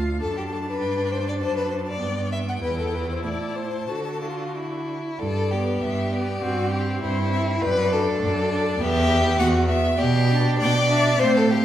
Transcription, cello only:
Already playing: D2
0.22 F#2
0.81 G2
1.40 F#2
2.00 G2
2.61 E2
3.24 A2
3.89 D3
5.19 G2
5.80 G2
6.41 G2
7.02 G2
7.62 F#2
8.22 F#2
8.80 E2
9.39 E2
9.98 B2
10.60 B2
11.19 A2

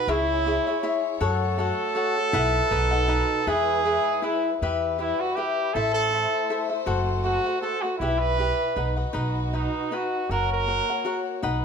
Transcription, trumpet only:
Already playing: B4
0.10 E4
1.22 A4
3.48 G#4
4.23 E4
5.01 E4
5.20 F#4
5.36 G4
5.74 A4
5.94 A4
7.24 F#4
7.62 A4
7.82 F#4
7.98 E4
8.19 B4
9.55 D#4
9.95 F#4
10.31 A#4
10.52 A#4

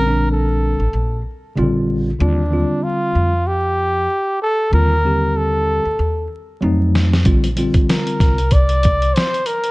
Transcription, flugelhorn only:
Already playing: A#4
0.32 A4
2.21 D4
2.83 F4
3.47 G4
4.42 A4
4.74 A#4
5.37 A4
7.90 A#4
8.53 D5
9.14 C5
9.46 A#4

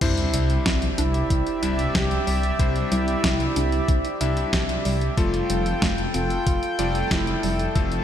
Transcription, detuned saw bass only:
0.01 C2
0.34 C2
0.66 C2
0.98 C2
1.30 C2
1.63 C2
1.95 C2
2.27 C2
2.59 C2
2.92 C2
3.24 C2
3.56 C2
3.88 C2
4.21 C2
4.53 C2
4.85 C2
5.17 F1
5.50 F1
5.82 F1
6.14 F1
6.47 F1
6.79 F1
7.11 F1
7.43 F1
7.76 F1

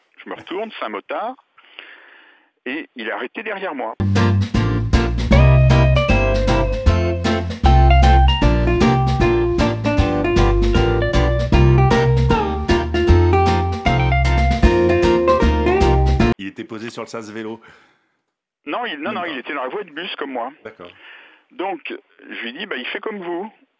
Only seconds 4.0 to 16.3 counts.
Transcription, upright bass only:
Already playing: G2
4.55 A1
4.93 A#1
5.31 C2
6.09 G1
6.86 F2
7.63 C2
8.42 A#1
8.81 C2
9.20 A#1
9.58 A1
9.98 G1
10.37 G1
10.75 A1
11.14 B1
11.52 C2
11.91 C2
12.30 D2
12.70 D#2
13.09 F2
13.86 C2
14.63 F2
15.03 D#2
15.42 D2
15.81 C2
16.20 A#1

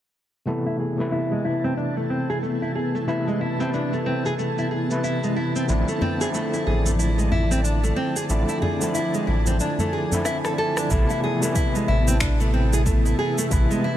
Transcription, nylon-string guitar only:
0.47 A3
0.66 E4
0.79 G#4
0.99 A3
1.12 E4
1.31 G#3
1.45 E4
1.64 C4
1.77 D4
1.97 A3
2.10 C4
2.30 G#4
2.43 A3
2.62 E4
2.75 G#4
2.95 A3
3.08 E4
3.28 G#3
3.41 E4
3.60 C4
3.74 D4
3.93 A3
4.06 C4
4.26 G#4
4.39 A3
4.58 E4
4.71 G#4
4.91 A3
5.04 E4
5.24 G#3
5.36 E4
5.56 C4
5.69 D4
5.88 A3
6.02 C4
6.21 G#4
6.34 A3
6.54 E4
6.67 G#4
6.86 A3
6.99 E4
7.18 G#3
7.32 E4
7.51 C4
7.64 D4
7.84 A3
7.96 C4
8.16 G#4
8.29 A3
8.49 E4
8.62 G#4
8.81 A3
8.95 E4
9.14 G#3
9.27 E4
9.47 C4
9.60 D4
9.80 A3
9.93 G#4
10.12 A3
10.25 E4
10.45 A4
10.58 A4
10.78 D4
10.91 A3
11.10 E4
11.24 G#4
11.43 A3
11.55 E4
11.75 G#3
11.88 E4
12.08 C4
12.21 D4
12.40 A3
12.54 C4
12.73 G#4
12.86 A3
13.05 E4
13.19 G#4
13.38 A3
13.51 E4
13.71 G#3
13.84 E4

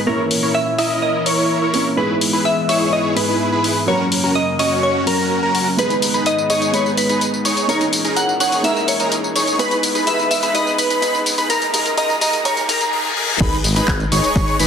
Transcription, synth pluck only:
0.07 A#4
0.55 E5
0.78 E5
1.02 D#5
1.26 C#5
1.97 B4
2.45 E5
2.69 E5
2.93 D#5
3.17 B4
3.88 C#5
4.35 D#5
4.59 D#5
4.83 C#5
5.07 A#4
5.79 B4
6.26 D#5
6.50 D#5
6.74 C#5
6.98 B4
7.69 C#5
8.17 F#5
8.40 F#5
8.64 E5
8.88 C#5
9.59 B4
10.07 E5
10.31 E5
10.55 D#5
10.79 B4
11.50 A#4
11.98 D#5
12.22 D#5
12.45 C#5
12.69 A#4

